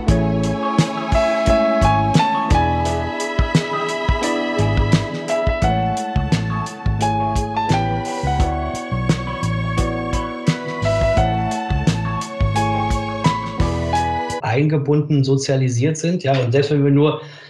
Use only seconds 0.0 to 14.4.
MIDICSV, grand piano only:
0, 0, Header, 1, 2, 480
1, 0, Start_track
1, 0, Key_signature, 3, "major"
1, 0, Tempo, 693642
1, 60, Time_signature, 4, 2, 24, 8
1, 9968, End_track
2, 0, Start_track
2, 0, Title_t, "Grand piano"
2, 0, Program_c, 0, 0
2, 794, Note_on_c, 0, 76, 91
2, 1024, Note_off_c, 0, 76, 0
2, 1035, Note_on_c, 0, 76, 95
2, 1273, Note_off_c, 0, 76, 0
2, 1278, Note_on_c, 0, 80, 103
2, 1491, Note_off_c, 0, 80, 0
2, 1518, Note_on_c, 0, 81, 108
2, 1731, Note_off_c, 0, 81, 0
2, 1762, Note_on_c, 0, 80, 94
2, 3400, Note_off_c, 0, 80, 0
2, 3664, Note_on_c, 0, 76, 74
2, 3788, Note_off_c, 0, 76, 0
2, 3798, Note_on_c, 0, 76, 77
2, 3902, Note_on_c, 0, 78, 82
2, 3904, Note_off_c, 0, 76, 0
2, 4859, Note_on_c, 0, 80, 85
2, 4887, Note_off_c, 0, 78, 0
2, 5235, Note_on_c, 0, 81, 85
2, 5238, Note_off_c, 0, 80, 0
2, 5343, Note_off_c, 0, 81, 0
2, 5353, Note_on_c, 0, 79, 84
2, 5688, Note_off_c, 0, 79, 0
2, 5722, Note_on_c, 0, 78, 68
2, 6166, Note_off_c, 0, 78, 0
2, 7508, Note_on_c, 0, 76, 81
2, 7623, Note_off_c, 0, 76, 0
2, 7633, Note_on_c, 0, 76, 80
2, 7734, Note_on_c, 0, 78, 86
2, 7743, Note_off_c, 0, 76, 0
2, 8428, Note_off_c, 0, 78, 0
2, 8690, Note_on_c, 0, 80, 82
2, 9164, Note_on_c, 0, 83, 93
2, 9188, Note_off_c, 0, 80, 0
2, 9639, Note_on_c, 0, 80, 89
2, 9666, Note_off_c, 0, 83, 0
2, 9968, Note_off_c, 0, 80, 0
2, 9968, End_track
0, 0, End_of_file